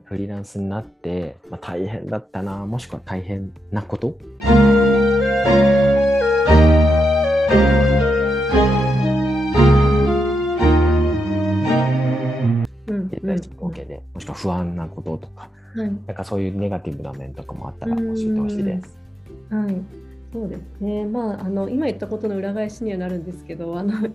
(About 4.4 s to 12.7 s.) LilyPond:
<<
  \new Staff \with { instrumentName = "Violin section" } { \time 4/4 \key ees \mixolydian \tempo 4 = 116 <f'' bes''>8 r4. <f'' bes''>8 r4. | <ees'' bes''>8 r4. <ees'' bes''>8 r4. | <ees'' aes''>8 r4. <f'' bes''>8 r4. | <g'' bes''>8 r4. <g'' bes''>8 r4. | }
  \new Staff \with { instrumentName = "Violin section" } { \time 4/4 \key ees \mixolydian f''4 g''8 f''4. aes''4 | g''2 f''4 ees''8 g''8 | aes''4 ees''8 g''4. f''4 | ees''2.~ ees''8 r8 | }
  \new Staff \with { instrumentName = "Clarinet" } { \time 4/4 \key ees \mixolydian bes'4. c''8 des''4. bes'8 | ees''4. des''8 c''4 bes'4 | r4 ees'4 aes'4 f'4 | f'4 ees'2~ ees'8 r8 | }
  \new Staff \with { instrumentName = "Viola section" } { \time 4/4 \key ees \mixolydian <bes f'>8 r4. <bes f'>8 r4. | <bes g'>8 r4. <bes g'>8 r4. | <c' aes'>8 r4. <bes f'>8 r4. | <bes ees'>8 r4. <bes ees'>8 r4. | }
  \new Staff \with { instrumentName = "Cello section" } { \clef bass \time 4/4 \key ees \mixolydian des,4 r4 des,4 r4 | ees,4 r4 des,4 r4 | c,4 r4 des,4 r4 | ees,4 g,4 c4. bes,8 | }
  \new Staff \with { instrumentName = "Double bass section" } { \clef bass \time 4/4 \key ees \mixolydian des,4 r2. | ees,4 r4 des,4 r4 | c,4 r4 des,4 r4 | ees,4 r2. | }
>>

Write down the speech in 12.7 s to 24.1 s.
うん。言ったりして OK で、もしくは不安なこととか。はい。なんかそういうネガティブな面とかもあったら教えてほしいです。はい、そうですね。まああの今言ったことの裏返しにはなるんですけど、あの